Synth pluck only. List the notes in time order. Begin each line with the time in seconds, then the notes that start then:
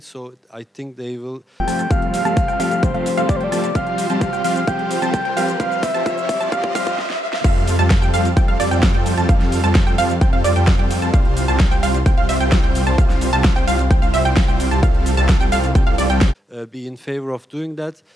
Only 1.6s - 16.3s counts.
1.68 A5
1.91 F5
2.25 A5
2.48 G5
2.60 F5
2.83 G5
2.94 F5
3.17 F5
3.41 G5
3.52 A5
3.75 F5
4.10 A5
4.33 G5
4.45 F5
4.68 F5
5.02 A5
5.25 G5
5.37 F5
5.60 F5
5.94 A5
6.06 F4
6.41 A5
6.52 F5
6.75 F5
7.44 F5
7.79 A5
8.02 G5
8.14 F5
8.37 G5
8.48 F5
8.60 D5
8.71 G5
8.94 G5
9.18 A5
9.29 F5
9.64 A5
9.87 G5
9.98 F5
10.21 G5
10.33 F5
10.44 D5
10.56 G5
10.79 G5
11.02 A5
11.14 F5
11.48 A5
11.71 G5
11.83 F5
12.06 G5
12.18 F5
12.29 E5
12.40 G5
12.64 G5
12.87 A5
12.98 F5
13.33 A5
13.56 G5
13.67 F5
13.91 G5
14.02 F5
14.14 E5
14.25 G5
14.48 G5
14.71 A5
14.83 F5
15.17 A5
15.41 G5
15.52 F5
15.75 G5
15.87 F5
15.98 D5
16.10 G5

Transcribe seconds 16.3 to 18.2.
uh, be in favor of doing that.